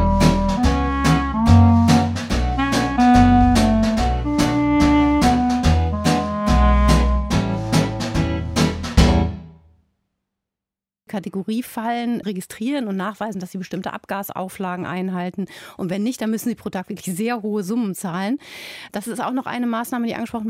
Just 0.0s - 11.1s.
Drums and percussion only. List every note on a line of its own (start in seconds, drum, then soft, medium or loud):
0.21 snare medium
0.21 hi-hat pedal medium
0.48 snare soft
0.63 brush sweep soft
0.63 snare soft
1.04 snare medium
1.04 hi-hat pedal medium
1.46 brush sweep soft
1.46 snare soft
1.88 snare medium
1.88 hi-hat pedal medium
2.15 snare soft
2.30 brush sweep soft
2.30 snare soft
2.72 snare medium
2.72 hi-hat pedal medium
2.99 snare soft
3.14 brush sweep soft
3.14 snare soft
3.41 kick medium
3.55 snare medium
3.55 hi-hat pedal medium
3.82 snare soft
3.97 brush sweep soft
3.97 snare soft
4.38 snare medium
4.38 hi-hat pedal medium
4.80 brush sweep soft
4.80 snare soft
5.21 snare medium
5.21 hi-hat pedal medium
5.49 snare soft
5.63 brush sweep soft
5.63 snare soft
6.06 snare medium
6.06 hi-hat pedal medium
6.47 brush sweep soft
6.47 snare soft
6.88 snare medium
6.88 hi-hat pedal medium
7.30 brush sweep medium
7.30 snare soft
7.72 snare medium
7.72 hi-hat pedal medium
8.00 snare soft
8.14 brush sweep soft
8.14 snare soft
8.56 snare medium
8.56 hi-hat pedal medium
8.83 snare soft
8.97 kick loud
8.97 snare medium
8.97 china medium